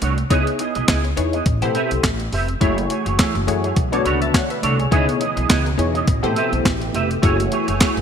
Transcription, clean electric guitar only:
0.01 0.22 A3 medium
0.01 0.18 D4 medium
0.01 0.17 F#4 medium
0.01 0.16 C#5 medium
0.18 muted clean electric guitar stroke soft
0.30 0.51 B3 loud
0.30 0.47 E4 medium
0.30 0.46 G#4 loud
0.30 0.46 D#5 loud
0.47 muted clean electric guitar stroke medium
0.59 0.76 B3 medium
0.59 0.75 E4 medium
0.59 0.75 G#4 medium
0.59 0.74 D#5 medium
0.75 0.86 B3 soft
0.75 0.87 E4 medium
0.75 0.88 G#4 medium
0.75 0.88 D#5 medium
0.88 1.08 B3 medium
0.88 1.04 E4 medium
0.88 1.04 G#4 medium
0.88 1.03 D#5 medium
1.04 muted clean electric guitar stroke medium
1.17 muted clean electric guitar stroke soft
1.33 1.46 B3 medium
1.33 1.46 E4 medium
1.33 1.47 G#4 medium
1.33 1.47 D#5 medium
1.46 muted clean electric guitar stroke soft
1.62 1.73 C4 medium
1.62 1.74 G4 medium
1.62 1.75 B4 medium
1.62 1.75 F#5 medium
1.75 1.95 C4 medium
1.75 1.91 G4 loud
1.75 1.91 B4 medium
1.75 1.90 E5 loud
1.91 muted clean electric guitar stroke medium
2.20 muted clean electric guitar stroke soft
2.32 2.53 C4 medium
2.32 2.48 G4 medium
2.32 2.48 B4 medium
2.32 2.47 E5 loud
2.48 muted clean electric guitar stroke medium
2.60 2.81 A3 loud
2.60 2.78 E4 medium
2.60 2.77 G#4 medium
2.60 2.76 C#5 medium
2.77 muted clean electric guitar stroke soft
2.90 3.06 A3 medium
2.90 3.06 E4 medium
2.90 3.05 G#4 medium
2.90 3.04 C#5 medium
3.05 3.17 A3 medium
3.05 3.18 E4 medium
3.05 3.18 G#4 medium
3.05 3.19 C#5 medium
3.18 3.39 A3 medium
3.18 3.35 E4 medium
3.18 3.34 G#4 medium
3.18 3.34 C#5 medium
3.35 muted clean electric guitar stroke medium
3.47 muted clean electric guitar stroke medium
3.63 3.75 A3 medium
3.63 3.76 E4 medium
3.63 3.76 G#4 medium
3.63 3.76 C#5 medium
3.76 muted clean electric guitar stroke soft
3.92 4.04 A3 soft
3.92 4.04 D4 medium
3.92 4.05 F#4 medium
3.92 4.06 D5 medium
4.05 4.25 A3 medium
4.05 4.21 D4 medium
4.05 4.20 F#4 loud
4.05 4.20 C#5 loud
4.21 muted clean electric guitar stroke medium
4.50 muted clean electric guitar stroke soft
4.62 4.83 A3 medium
4.62 4.79 D4 medium
4.62 4.79 F#4 medium
4.62 4.78 C#5 loud
4.79 muted clean electric guitar stroke medium
4.91 5.12 B3 medium
4.91 5.08 E4 loud
4.91 5.07 G#4 loud
4.91 5.06 D#5 loud
5.07 muted clean electric guitar stroke soft
5.20 5.37 B3 medium
5.20 5.36 E4 medium
5.20 5.35 G#4 medium
5.20 5.35 D#5 medium
5.36 5.47 B3 medium
5.36 5.48 E4 medium
5.36 5.49 G#4 medium
5.36 5.49 D#5 medium
5.49 5.70 B3 medium
5.49 5.66 E4 medium
5.49 5.65 G#4 medium
5.49 5.64 D#5 medium
5.66 muted clean electric guitar stroke soft
5.78 muted clean electric guitar stroke soft
5.94 6.06 B3 medium
5.94 6.07 E4 medium
5.94 6.07 G#4 medium
5.94 6.08 D#5 medium
6.07 muted clean electric guitar stroke soft
6.23 6.34 C4 medium
6.23 6.35 G4 medium
6.23 6.36 B4 medium
6.23 6.36 F#5 medium
6.36 6.56 C4 medium
6.36 6.52 G4 medium
6.36 6.52 B4 medium
6.36 6.51 E5 loud
6.52 muted clean electric guitar stroke medium
6.81 muted clean electric guitar stroke medium
6.94 7.14 C4 medium
6.94 7.10 G4 loud
6.94 7.09 B4 medium
6.94 7.08 E5 loud
7.10 muted clean electric guitar stroke soft
7.22 7.43 A3 medium
7.22 7.39 E4 medium
7.22 7.38 G#4 medium
7.22 7.37 C#5 loud
7.39 muted clean electric guitar stroke soft
7.51 7.68 A3 medium
7.51 7.68 E4 medium
7.51 7.67 G#4 medium
7.51 7.66 C#5 medium
7.67 7.79 A3 medium
7.67 7.79 E4 medium
7.67 7.80 G#4 medium
7.67 7.81 C#5 medium
7.80 8.01 A3 medium
7.80 7.96 E4 medium
7.80 7.96 G#4 medium
7.80 7.95 C#5 medium
7.96 muted clean electric guitar stroke medium

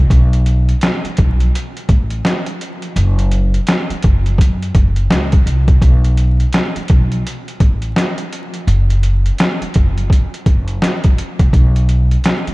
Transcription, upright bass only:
0.10 0.71 B1 loud
1.04 muted upright bass stroke soft
1.18 1.49 B1 loud
1.89 2.19 A1 medium
2.96 3.57 F#1 loud
3.90 muted upright bass stroke soft
4.04 4.34 F#1 loud
4.38 4.69 F#2 loud
4.75 5.05 F#1 loud
5.10 5.41 C#2 medium
5.46 5.77 C2 medium
5.82 6.43 B1 loud
6.75 muted upright bass stroke soft
6.90 7.20 B1 medium
7.60 7.91 A1 medium
8.67 9.29 F#1 loud
9.61 muted upright bass stroke soft
9.76 10.06 F#1 medium
10.46 10.77 F#1 medium
11.39 11.51 C2 medium
11.53 12.14 B1 loud
12.47 muted upright bass stroke soft

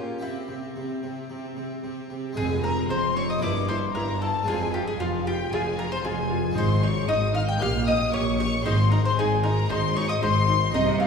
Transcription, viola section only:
0.00 0.22 C#4 soft
0.21 0.47 C4 soft
0.48 0.74 C4 soft
0.75 1.01 C4 soft
1.02 1.27 C4 soft
1.29 1.55 C4 medium
1.56 1.81 C4 soft
1.82 2.08 C4 soft
2.09 2.35 C4 soft
2.37 2.45 C4 medium
2.63 2.71 C4 medium
2.89 2.97 C4 medium
3.16 3.24 C4 medium
3.43 3.51 E4 medium
3.69 3.77 E4 medium
3.96 4.04 E4 medium
4.23 4.31 E4 medium
4.48 4.56 F4 medium
4.74 4.82 F4 medium
5.00 5.08 F4 medium
5.26 5.34 F4 medium
5.52 5.60 F4 medium
5.78 5.86 F4 medium
6.04 6.12 F4 medium
6.30 6.38 F4 medium
6.56 6.64 D#4 medium
6.82 6.90 D#4 medium
7.08 7.16 D#4 medium
7.34 7.42 D#4 medium
7.60 7.68 G4 medium
7.87 7.95 G4 medium
8.14 8.22 G4 medium
8.39 8.47 G4 medium
8.65 8.73 D#4 medium
8.92 9.00 D#4 medium
9.18 9.26 D#4 medium
9.44 9.52 D#4 medium
9.70 9.78 D#4 medium
9.95 10.03 D#4 medium
10.21 10.29 D#4 medium
10.47 10.55 D#4 medium
10.73 10.81 C4 medium
10.99 11.06 C4 medium

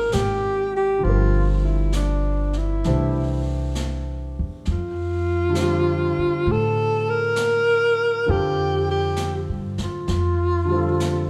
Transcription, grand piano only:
0.00 1.03 F3 soft
0.00 1.05 G#3 soft
0.00 1.04 A#3 soft
0.00 1.04 D#4 soft
0.00 1.06 C5 soft
0.99 2.83 D3 soft
0.99 2.84 G3 soft
1.03 2.87 F3 soft
1.03 2.85 C4 soft
1.09 2.88 A#4 soft
2.85 4.66 E3 soft
2.85 4.66 A3 soft
2.85 4.67 D4 soft
2.85 4.67 G4 soft
2.85 4.67 C5 soft
5.49 8.24 D3 soft
5.49 8.26 G3 soft
5.55 8.26 C4 soft
5.55 8.27 F4 soft
5.60 8.25 G4 soft
8.26 10.08 D3 soft
8.26 10.09 C4 soft
8.26 10.09 F4 soft
8.26 10.08 G4 soft
8.26 10.09 A4 soft
10.65 11.29 D3 soft
10.65 11.29 G3 soft
10.72 11.29 C4 soft
10.72 11.29 F4 soft
10.77 11.29 A4 soft

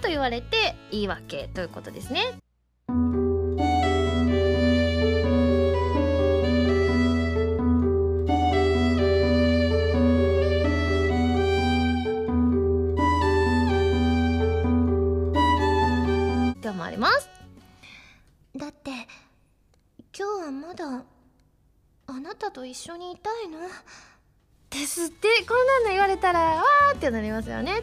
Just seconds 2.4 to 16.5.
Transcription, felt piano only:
2.89 3.05 B3 medium
3.13 3.46 G4 medium
3.59 3.76 D4 medium
3.83 4.00 G4 medium
4.07 4.23 B3 medium
4.31 4.47 G4 medium
4.54 4.87 B3 medium
5.01 5.18 A4 medium
5.24 5.40 B3 medium
5.48 5.81 G4 medium
5.95 6.11 D4 medium
6.18 6.35 G4 medium
6.42 6.59 B3 medium
6.65 6.82 G4 medium
6.88 7.22 B3 medium
7.35 7.52 A4 medium
7.59 7.76 B3 medium
7.82 8.16 G4 medium
8.28 8.46 D4 medium
8.51 8.69 G4 medium
8.75 8.92 B3 medium
8.99 9.16 G4 medium
9.23 9.57 B3 medium
9.71 9.87 A4 medium
9.94 10.11 B3 medium
10.18 10.51 G4 medium
10.64 10.81 D4 medium
10.88 11.04 G4 medium
11.10 11.28 B3 medium
11.34 11.51 G4 medium
11.58 11.92 B3 medium
12.05 12.22 A4 medium
12.28 12.45 B3 medium
12.52 12.86 G4 medium
12.98 13.16 D4 medium
13.22 13.39 G4 medium
13.46 13.63 B3 medium
13.69 13.86 G4 medium
13.92 14.26 B3 medium
14.40 14.57 A4 medium
14.64 14.81 B3 medium
14.87 15.21 G4 medium
15.35 15.51 D4 medium
15.59 15.75 G4 medium
15.82 15.98 B3 medium
16.05 16.22 G4 medium
16.29 16.54 B3 medium

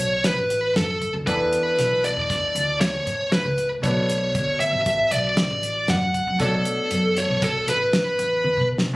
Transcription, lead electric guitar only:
0.00 0.26 C#5 medium
0.25 0.72 B4 medium
0.76 1.12 A4 medium
1.27 2.06 B4 medium
2.04 2.80 D5 medium
2.81 3.28 C#5 medium
3.33 3.68 B4 medium
3.84 4.60 C#5 medium
4.60 5.12 E5 medium
5.12 5.91 D5 medium
5.90 6.42 F#5 medium
6.40 7.19 A4 medium
7.18 7.43 C#5 medium
7.44 7.69 A4 medium
7.69 8.67 B4 medium

